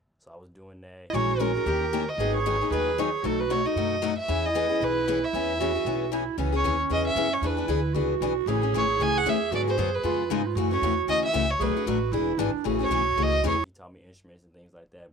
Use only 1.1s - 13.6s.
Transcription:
X:1
M:4/4
L:1/8
Q:"Swing" 1/4=229
K:E
V:1 name="Violin"
c2 ^A4- A d- | d c3 B2 c2 | A B c d4 e- | e d3 B3 e- |
e6 z2 | [K:C#m] z c2 z d e2 c | B4 z4 | z2 c2 g f e2 |
=d ^B2 =B4 z | z c2 z d e2 c | B4 z4 | z c3 d2 c2 |]
V:2 name="Clarinet"
F4 =G3 z | G4 G4 | F6 z2 | E8- |
E2 F4 E2 | [K:C#m] C8 | =D2 E2 F4 | G8 |
F2 G2 ^E2 D E | F6 z2 | G2 F2 E2 =D2 | F6 E2 |]
V:3 name="Steel-string acoustic guitar"
[E,G,CG^A] z [E,G,CGA] [CGA] [D,^A,C=GA] z [D,A,CGA] z | [D,F,B,DG] z [D,F,B,DG] [B,DG] [D,F,B,DG] z [D,F,B,DG] z | [B,,F,A,DF] z [B,,F,A,DF] [A,DF] [B,,F,A,DF] z [B,,F,A,DF] z | [E,B,CG] z [E,B,CG] [B,CG] [E,B,CG] z [E,B,CG] z |
[E,B,CG] z [E,B,CG] [B,CG] [E,B,CG] z [E,B,CG] z | [K:C#m] [C,E,B,CG] [B,CG] [C,E,B,CG] z [C,E,B,CG] z [C,E,B,CG] z | [E,B,=DG] [B,DG] [E,B,DG] z [E,B,DG] z [E,B,DG] z | [C,E,A,CG] [A,CG] [C,E,A,CG] z [C,E,A,CG] z [C,E,A,CG] z |
[=D,F,B,FG] [B,FG] [D,F,B,FG] z [C,G,B,^EG] z [C,G,B,EG] z | [C,E,A,CF] [A,CF] [C,E,A,CF] z [C,E,A,CF] z [C,E,A,CF] z | [B,,F,A,=DF] [A,DF] [B,,F,A,DF] z [E,B,DG] z [E,B,DG] z | [C,E,A,CG] [A,CG] [C,E,A,CG] z [C,E,A,CG] z [C,E,A,CG] z |]
V:4 name="Upright bass" clef=bass
^A,,,4 D,,4 | G,,,4 D,,4 | B,,,4 F,,4 | E,,4 B,,,4 |
E,,4 B,,,4 | [K:C#m] C,,2 D,,2 E,,2 F,,2 | E,,2 =D,,2 C,,2 B,,,2 | A,,,2 G,,,2 C,,2 E,,2 |
G,,2 F,,2 ^E,,2 G,,2 | F,,2 E,,2 D,,2 C,,2 | B,,, z A,,,2 E,,,2 G,,, z | A,,,2 B,,,2 C,,2 E,,2 |]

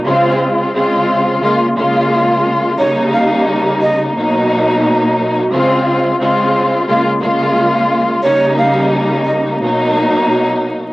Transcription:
X:1
M:4/4
L:1/16
Q:"Swing 16ths" 1/4=88
K:Bbdor
V:1 name="Flute"
z16 | d2 f2 z2 e z8 z | z16 | d2 f2 z2 e z8 z |]
V:2 name="String section"
[D,A,CF]4 [D,A,CF]4 [D,A,B,F]2 [D,A,B,F]6 | [D,G,B,E]8 [=B,,^F,^A,^D]8 | [D,A,CF]4 [D,A,CF]4 [D,A,B,F]2 [D,A,B,F]6 | [D,G,B,E]8 [=B,,^F,^A,^D]8 |]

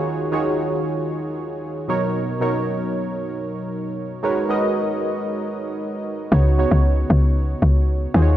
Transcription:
X:1
M:4/4
L:1/16
Q:1/4=115
K:Dbmix
V:1 name="Synth keys"
[E,EFGAd]2 [E,EFGAd]6 z6 [=B,,^F,^D^A^c]2- | [=B,,^F,^D^A^c]2 [B,,F,DAc]6 z8 | [A,EGBcd]2 [A,EGBce]6 z8 | [D,CEGd]2 [D,CEGd]6 z6 [E,EFGA=cd]2 |]
V:2 name="Log drum bass" clef=bass
z16 | z16 | z16 | D,,3 D,,3 D,,4 D,,4 E,,2 |]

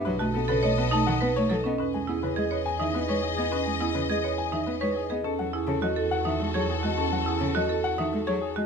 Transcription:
X:1
M:3/4
L:1/16
Q:1/4=104
K:Bphr
V:1 name="Grand piano"
B a A B ^d B a f B ^c A d | [K:E] B g G B d B g e B c G d | B g G B d B g e B c G d | A f G A d A f e A c G d |
A f G A d A f e A c G d |]
V:2 name="String section"
[A^d]8- [Ad]3 z | [K:E] [Gd]12- | [Gd]8- [Gd]3 z | [FA]12- |
[FA]8- [FA]3 z |]
V:3 name="Marimba"
z F z A ^c z ^D z B z A ^C | [K:E] C z E z G c z D z B z G | C z E z G c z D z B z G | C z E z F A z D z G z F |
C z E z F A z D z G z F |]
V:4 name="Cello" clef=bass
F, A, B, ^C, A, B, A, ^D, B, A, F, B, | [K:E] z G, B, C, G, z2 D, B, G, z B, | z G, B, C, G, z2 D, B, G, z B, | z F, z C, F, z2 D, G, F, z G, |
z F, z C, F, z2 D, G, F, z G, |]
V:5 name="Double bass" clef=bass
B,,,12 | [K:E] E,,12- | E,,12 | E,,12- |
E,,12 |]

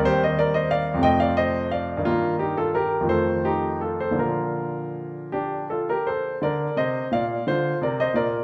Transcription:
X:1
M:6/8
L:1/16
Q:3/8=58
K:Bb
V:1 name="Grand piano"
[Gc] [ce] [Bd] [ce] [df]2 [eg] [df] [ce]2 [df]2 | [B,F]2 [EG] [FA] [GB]2 [Ac]2 [EG]2 [FA] [Ac] | [FB]6 [DG]2 [FA] [GB] [Ac]2 | [Bd]2 [ce]2 [df]2 [Fc]2 [Bd] [ce] [Bd]2 |]
V:2 name="Grand piano" clef=bass
[E,,E,G,C]6 [F,,C,A,C]6 | [G,,E,]6 [F,,E,F,A,]6 | [B,,D,F,B,]12 | D,2 C,2 B,,2 D,2 C,2 B,,2 |]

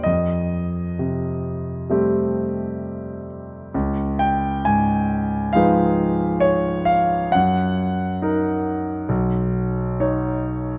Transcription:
X:1
M:4/4
L:1/8
Q:1/4=67
K:Fdor
V:1 name="Grand piano"
e6- e z | z g a2 f2 _d f | _g6- g z |]
V:2 name="Grand piano" clef=bass
F,,2 C,2 [G,=A,CG]4 | _D,,2 A,,2 [F,A,E_c]4 | _G,,2 [EB]2 =B,,,2 [^D^c]2 |]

